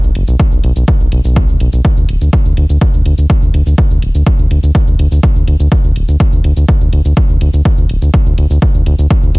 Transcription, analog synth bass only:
0.03 B1
0.15 F#1
0.28 B1
0.52 B1
0.64 B1
0.76 B1
1.00 B1
1.12 B1
1.24 B1
1.49 C#2
1.60 B1
1.73 B1
1.97 D2
2.09 D1
2.21 D2
2.45 D2
2.57 D2
2.69 D2
2.94 D2
3.05 D2
3.18 D2
3.42 D2
3.54 D2
3.66 D2
3.90 D2
4.02 D1
4.15 D2
4.39 D2
4.51 D2
4.63 D2
4.87 D2
4.99 D2
5.11 D2
5.36 D2
5.47 D2
5.60 D2
5.84 D2
5.96 D1
6.08 D2
6.32 D2
6.44 D2
6.57 D2
6.81 D2
6.93 D2
7.05 D2
7.29 D2
7.41 D2
7.53 D2
7.78 D2
7.89 D1
8.02 D2
8.26 D2
8.38 D2
8.50 D2
8.74 D2
8.86 D2
8.99 D2
9.23 D2
9.35 D2

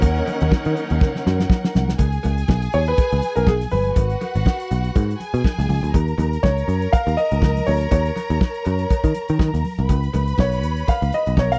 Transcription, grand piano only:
Already playing: D#5
2.74 C#5
2.88 B4
3.36 A#4
3.47 G#4
3.71 B4
6.43 C#5
6.93 F5
7.17 D#5
7.67 C#5
7.92 C#5
10.40 C#5
10.89 F5
11.14 D#5
11.39 C#5
11.52 F5

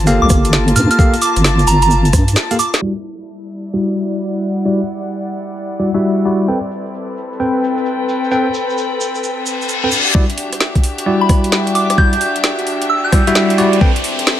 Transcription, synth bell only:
0.22 D6
0.76 F6
0.91 F6
1.22 D6
1.67 A#5
1.82 A#5
2.59 D6
11.21 B5
11.75 D6
11.90 D6
11.98 G6
12.90 E6
13.04 G6

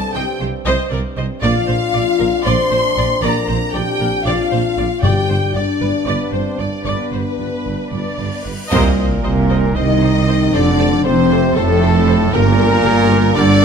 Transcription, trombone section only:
Already playing: G2 C4
1.42 F2 D4
5.03 G2 D4
8.70 A#2
9.77 D#3
10.55 D3
11.06 C3
11.58 A2
12.35 A#2
13.35 D3

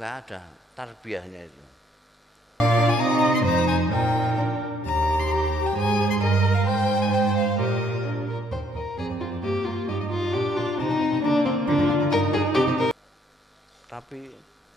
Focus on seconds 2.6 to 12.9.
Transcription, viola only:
Already playing: D5
3.00 D#5
3.45 C5
3.92 A#4
5.31 G4
5.76 G#4
6.22 A#4
6.66 C5
7.11 C5
7.59 A#4
8.98 C4
9.43 A#3
9.88 D#4
10.33 D4
10.78 C4
11.22 A#3
11.66 F4
12.11 D#4

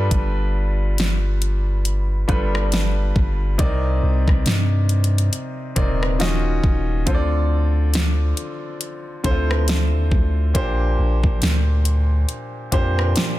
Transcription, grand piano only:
Already playing: G3 D4 F4 A4 B4
2.28 G3 D4 F4 A4 B4
3.58 C3 C4 D#4 A#4 D5
5.76 C3 C4 D#4 A#4 D5
6.19 D#3 C#4 F4 F#4 D#5
7.06 D3 C4 F4 A4 C5
7.14 D5
9.24 D3 C4 E4 A4 C5
9.31 F4
10.54 A#2 A#3 D4 G4 C5
12.72 A#2 A#3 D4 G4 C5

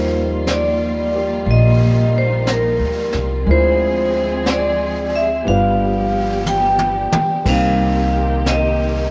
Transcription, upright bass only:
Already playing: D#2
1.46 A#1
2.80 D2
3.14 C2
3.47 D2
5.47 G1
7.13 muted upright bass stroke
7.45 C2

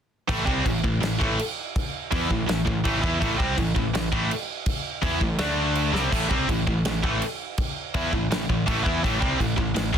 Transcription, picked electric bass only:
0.29 A1
0.47 C2
0.65 A1
0.84 A1
1.02 A1
1.21 A1
2.12 E2
2.30 A1
2.48 A1
2.67 A1
2.85 A1
3.04 E2
3.22 A1
3.40 C2
3.58 A1
3.76 A1
3.94 A1
4.13 A1
5.03 E2
5.20 A1
5.39 D2
5.93 C2
6.12 A1
6.31 C2
6.49 A1
6.67 A1
6.85 A1
7.04 A1
7.95 E2
8.13 A1
8.30 A1
8.49 A1
8.68 A1
8.86 E2
9.04 A1
9.22 C2
9.40 A1
9.58 A1
9.76 A1

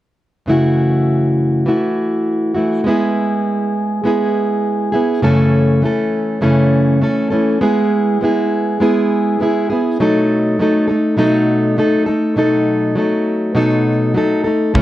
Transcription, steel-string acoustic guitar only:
0.46 F#2 C#3 E3 A3 E4
0.51 F#4
1.66 E3 A3 E4 F#4
2.55 E3 A3 E4 F#4
2.84 G#3 B3 E4
2.89 G#4
4.04 G#3 B3 E4 G#4
4.92 B3 E4 G#4
5.22 F#2 C#3 E3 A3 C#4 A4
5.82 E3 A3 C#4 A4
6.41 F#2 C#3 E3 A3 C#4 A4
7.01 E3 A3 C#4 A4
7.30 E3 A3 C#4 A4
7.61 G#3 B3 E4 G#4
8.21 G#3 B3 E4 G#4
8.80 G#3 B3 E4 G#4
9.40 G#3 B3 E4 G#4
9.70 B3 E4 G#4
10.00 B2 F#3 A3 D#4 A4
10.59 F#3 A3 D#4 A4
10.88 A3 D#4 A4
11.17 B2 F#3 A3 D#4 A4
11.77 F#3 A3 D#4 A4
12.06 A3 D#4 A4
12.36 B2 F#3 A3 D#4 A4
12.95 F#3 A3 D#4 A4
13.55 B2 F#3 A3 D#4 A4
14.14 F#3 A3 D#4 A4
14.44 A3 D#4 A4
14.74 F#2 C#3 E3 A3 C#4 A4

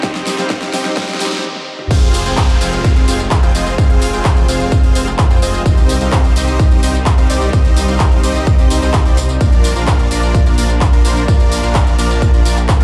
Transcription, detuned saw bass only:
0.03 C2
0.38 C2
0.73 C2
1.09 C2
1.91 F1
2.26 F1
2.61 F1
2.96 F1
3.08 F1
3.43 F1
3.55 F1
3.78 F1
4.13 F1
4.49 F1
4.84 F1
4.95 F1
5.31 F2
5.42 F1
5.66 C2
6.01 C2
6.36 C2
6.71 C2
6.83 C2
7.18 C2
7.30 C2
7.53 C2
7.88 C2
8.24 C2
8.59 C2
8.71 C2
8.82 C2
9.06 C2
9.41 A#1
9.76 A#1
10.11 A#1
10.46 A#1
10.58 A#1
10.93 A#1
11.05 A#1
11.28 A#1
11.63 A#1
11.99 A#1
12.34 A#1
12.45 A#1
12.81 A#1

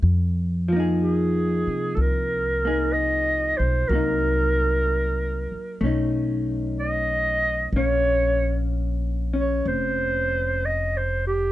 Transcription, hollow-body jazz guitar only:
0.68 F3
0.73 A#3 D#4
0.80 G#4
2.65 A#3 D#4 G#4
3.90 F#3 A#3
3.95 D#4
5.81 A3 C#4
5.85 D#4
7.76 A#3 C#4
9.34 C#4

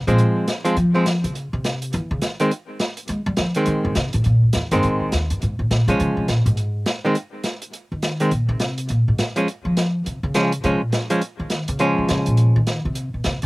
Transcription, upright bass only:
0.07 A#2
0.77 F3
1.24 C#3
1.53 C3
1.94 E3
2.11 C#3
3.09 G#3
3.26 G3
3.38 F3
3.55 E3
3.67 D#3
3.85 C#3
3.96 C3
4.14 A2
4.26 A#2
4.43 C#2
4.55 E2
4.72 G2
4.84 G#2
5.01 C2
5.13 D#2
5.31 G2
5.43 G#2
5.59 A2
5.71 A#2
5.88 C3
6.00 C#3
6.17 C3
6.28 A#2
6.46 G#2
7.92 D#3
8.32 A#2
8.49 C3
8.90 A#2
9.08 G#2
9.65 F3
10.07 C3
10.23 C#3
10.64 C3
10.82 A#2
11.40 D#3
11.69 C#3
11.98 C3
12.10 C#3
12.27 A#2
12.56 D#3
12.85 C3
13.14 B2
13.26 C3

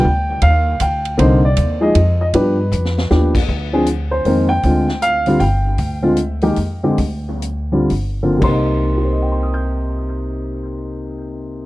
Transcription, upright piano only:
Already playing: G5
0.42 F5
0.81 G5
1.18 D3 A#3 C4 D#4 C5
1.45 D5
1.81 F3 G#3 D#4 G#4 D#5
2.21 D#5
2.34 F3 B3 D4 G4 B4
3.10 F3 B3 D4 G4
3.73 F3 C4 D4 G#4
4.11 C5
4.26 D#3 G#3 A#3 C4
4.49 G5
4.64 D3 G#3 C4 F4
5.02 F5
5.27 D3 G3 C4 F4
5.40 G5
6.02 D3 G#3 C4 F4
6.42 D#3 G#3 A#3 G4
6.83 D3 G#3 C4 G4
7.72 D3 G3 C4 F4
8.23 D3 A#3 C4 F4
8.37 C3 A#3
8.44 C4 C6
8.48 D#4
8.97 G4
9.05 C5
9.13 D#5
9.22 G5
9.32 C6
9.43 D#6
9.54 G6

